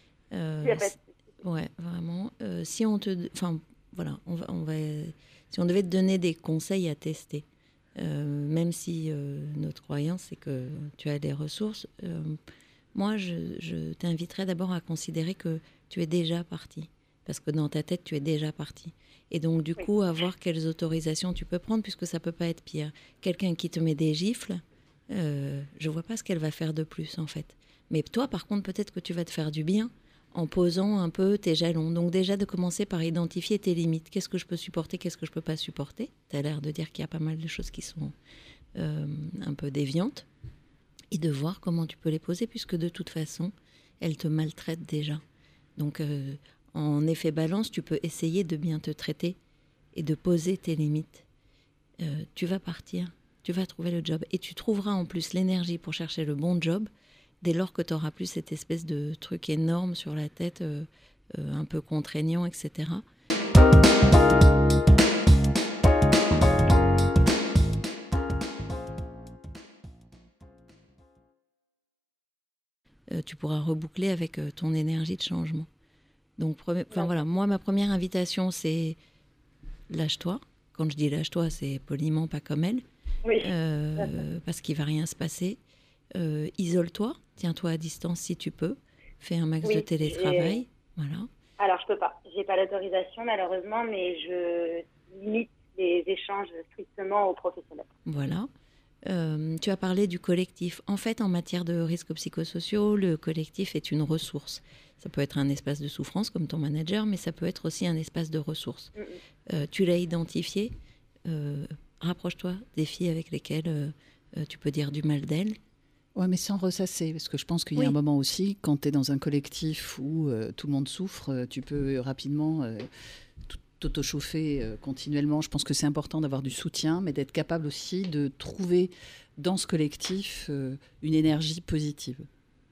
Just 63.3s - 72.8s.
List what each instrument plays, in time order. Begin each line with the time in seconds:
Already playing: grand piano C4 D#4 G4 A#4
63.55 grand piano C4 D#4 G4 A#4, muted slap bass stroke, kick, clap, closed hi-hat
63.73 slap bass G#1, kick, closed hi-hat
63.84 snare, clap, closed hi-hat, tambourine
64.02 slap bass C2
64.12 slap bass C#2, grand piano D#4 F4 G#4 A#4, kick, open hi-hat, tambourine
64.30 slap bass C2, closed hi-hat
64.41 slap bass C#2, kick, closed hi-hat, tambourine
64.70 closed hi-hat, tambourine
64.87 slap bass C2, kick, closed hi-hat
64.98 snare, clap, closed hi-hat, tambourine
65.27 slap bass C#2, kick, open hi-hat, tambourine
65.44 closed hi-hat
65.56 snare, closed hi-hat, tambourine
65.84 grand piano D#4 F4 G#4 C#5, muted slap bass stroke, kick, clap, closed hi-hat
66.02 slap bass C#2, closed hi-hat
66.13 snare, clap, closed hi-hat, tambourine
66.31 slap bass D#2
66.41 slap bass F1, grand piano D#4 F4 G#4 C#5, kick, open hi-hat, tambourine
66.59 slap bass D#1, closed hi-hat
66.70 slap bass F#1, grand piano C#4 F4 G#4 A#4, kick, closed hi-hat, tambourine
66.98 closed hi-hat, tambourine
67.16 slap bass F1, kick, closed hi-hat
67.27 snare, clap, closed hi-hat, tambourine
67.56 slap bass G#1, kick, open hi-hat, tambourine
67.73 closed hi-hat
67.84 snare, closed hi-hat, tambourine
68.12 grand piano C#4 F4 G#4 A#4, muted slap bass stroke, kick, clap, closed hi-hat
68.30 slap bass F#1, kick, closed hi-hat
68.41 snare, clap, closed hi-hat, tambourine
68.59 slap bass G#1
68.69 slap bass A#1, grand piano C#4 F4 G#4 C5, kick, open hi-hat, tambourine
68.87 slap bass G#1, closed hi-hat
68.98 slap bass A#1, kick, closed hi-hat
69.27 closed hi-hat
69.44 slap bass G#1, kick, closed hi-hat
69.55 snare, clap, closed hi-hat
69.84 slap bass A#1, kick, open hi-hat
70.01 closed hi-hat
70.12 slap bass A#1, snare, closed hi-hat
70.41 slap bass C2, grand piano C#4 F4 G#4 C5, kick, clap, closed hi-hat
70.58 slap bass A#1, closed hi-hat
70.69 slap bass G#1, snare, clap, closed hi-hat
70.88 slap bass C2
70.98 grand piano C#4 F4 G#4 C5, kick, open hi-hat
71.15 slap bass A#1, closed hi-hat